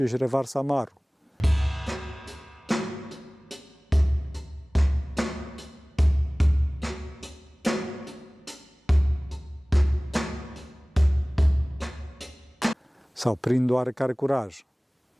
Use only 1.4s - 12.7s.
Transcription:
1.44 kick medium
1.44 crash medium
1.86 snare soft
1.86 closed hi-hat soft
2.27 closed hi-hat medium
2.69 snare loud
2.69 closed hi-hat medium
3.11 closed hi-hat soft
3.51 closed hi-hat medium
3.92 kick medium
3.92 closed hi-hat medium
4.34 closed hi-hat soft
4.75 kick medium
4.75 snare soft
4.75 closed hi-hat medium
5.17 snare loud
5.17 closed hi-hat medium
5.58 closed hi-hat medium
5.98 kick medium
5.98 closed hi-hat medium
6.40 kick medium
6.40 closed hi-hat medium
6.82 snare soft
6.82 closed hi-hat soft
7.22 closed hi-hat medium
7.64 snare loud
7.64 closed hi-hat medium
8.07 closed hi-hat medium
8.47 closed hi-hat medium
8.89 kick medium
8.89 closed hi-hat medium
9.31 closed hi-hat soft
9.72 kick medium
9.72 snare soft
9.72 closed hi-hat medium
10.13 snare loud
10.13 closed hi-hat medium
10.56 closed hi-hat medium
10.96 kick medium
10.96 closed hi-hat medium
11.38 kick medium
11.38 closed hi-hat medium
11.80 snare soft
11.80 closed hi-hat soft
12.20 closed hi-hat medium
12.62 snare loud
12.62 clap medium
12.62 closed hi-hat medium

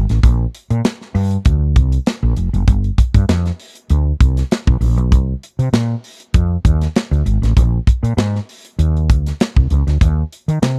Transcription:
0.09 0.19 A1 medium
0.09 snare soft
0.09 closed hi-hat medium
0.23 0.45 A#1 loud
0.23 kick loud
0.23 closed hi-hat medium
0.55 closed hi-hat medium
0.70 0.80 A#2 medium
0.70 closed hi-hat medium
0.85 snare loud
0.85 closed hi-hat medium
1.01 snare soft
1.15 1.36 G2 loud
1.15 open hi-hat medium
1.31 closed hi-hat soft
1.45 1.78 D2 medium
1.45 kick loud
1.45 closed hi-hat medium
1.76 1.97 C2 medium
1.76 kick loud
1.76 closed hi-hat medium
1.92 closed hi-hat medium
2.06 snare loud
2.06 closed hi-hat medium
2.23 2.33 A#1 loud
2.37 2.48 F1 medium
2.37 closed hi-hat medium
2.53 2.63 F#1 medium
2.53 closed hi-hat soft
2.68 2.89 G1 loud
2.68 kick loud
2.68 closed hi-hat medium
2.84 closed hi-hat soft
2.98 kick medium
2.98 closed hi-hat medium
3.14 3.24 G2 loud
3.14 kick medium
3.14 closed hi-hat medium
3.29 3.50 F2 medium
3.29 snare loud
3.29 closed hi-hat medium
3.46 snare soft
3.46 closed hi-hat soft
3.60 open hi-hat medium
3.75 closed hi-hat medium
3.90 4.11 D2 loud
3.90 closed hi-hat medium
4.21 4.42 C2 medium
4.21 kick loud
4.21 closed hi-hat medium
4.37 snare soft
4.37 closed hi-hat medium
4.51 snare loud
4.51 closed hi-hat medium
4.67 4.77 B1 loud
4.67 kick loud
4.81 4.97 A#1 medium
4.81 open hi-hat medium
4.97 5.12 B1 medium
4.97 closed hi-hat soft
5.12 5.33 C2 loud
5.12 kick medium
5.12 closed hi-hat medium
5.43 closed hi-hat medium
5.59 5.69 C3 medium
5.59 closed hi-hat medium
5.73 5.94 A#2 medium
5.73 snare loud
5.73 closed hi-hat medium
6.04 open hi-hat medium
6.20 closed hi-hat medium
6.34 6.55 F2 loud
6.34 kick loud
6.34 closed hi-hat loud
6.65 6.86 D#2 medium
6.65 kick loud
6.65 closed hi-hat medium
6.82 snare soft
6.82 closed hi-hat medium
6.96 snare loud
6.96 closed hi-hat medium
7.11 7.21 D2 medium
7.11 closed hi-hat soft
7.26 7.37 G#1 medium
7.26 closed hi-hat medium
7.42 7.52 A1 loud
7.42 snare soft
7.42 closed hi-hat medium
7.57 7.78 A#1 loud
7.57 kick medium
7.57 closed hi-hat loud
7.87 kick medium
7.87 closed hi-hat medium
8.03 8.13 A#2 medium
8.03 closed hi-hat medium
8.17 8.38 G#2 loud
8.17 snare loud
8.17 closed hi-hat medium
8.35 snare soft
8.49 open hi-hat medium
8.65 closed hi-hat medium
8.79 9.10 D#2 medium
8.79 closed hi-hat medium
8.97 closed hi-hat soft
9.10 9.31 D2 medium
9.10 kick loud
9.10 closed hi-hat medium
9.26 snare soft
9.26 closed hi-hat medium
9.40 snare loud
9.40 closed hi-hat medium
9.56 9.66 C2 loud
9.56 kick loud
9.70 9.82 C#2 medium
9.70 closed hi-hat medium
9.87 9.97 D2 medium
9.87 snare soft
9.87 closed hi-hat soft
10.01 10.22 D#2 loud
10.01 kick loud
10.01 closed hi-hat medium
10.32 closed hi-hat medium
10.48 10.58 D#3 medium
10.48 closed hi-hat medium
10.62 10.79 C3 medium
10.62 snare loud
10.62 closed hi-hat medium

